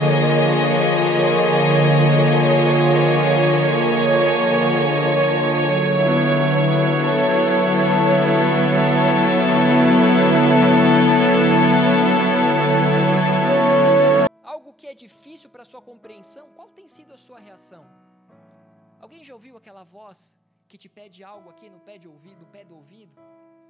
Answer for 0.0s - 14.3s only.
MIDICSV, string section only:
0, 0, Header, 1, 2, 480
1, 0, Start_track
1, 0, Tempo, 500000
1, 13700, End_track
2, 0, Start_track
2, 0, Title_t, "String section"
2, 0, Program_c, 0, 48
2, 0, Note_on_c, 0, 53, 59
2, 0, Note_on_c, 0, 58, 62
2, 0, Note_on_c, 0, 68, 62
2, 0, Note_on_c, 0, 73, 72
2, 0, Note_on_c, 0, 75, 67
2, 5464, Note_off_c, 0, 75, 0
2, 5465, Note_on_c, 0, 54, 68
2, 5467, Note_off_c, 0, 68, 0
2, 5471, Note_off_c, 0, 53, 0
2, 5476, Note_off_c, 0, 58, 0
2, 5713, Note_on_c, 0, 64, 66
2, 5792, Note_on_c, 0, 59, 84
2, 6739, Note_on_c, 0, 69, 83
2, 13700, Note_off_c, 0, 54, 0
2, 13700, Note_off_c, 0, 59, 0
2, 13700, Note_off_c, 0, 64, 0
2, 13700, Note_off_c, 0, 69, 0
2, 13700, Note_off_c, 0, 73, 0
2, 13700, End_track
0, 0, End_of_file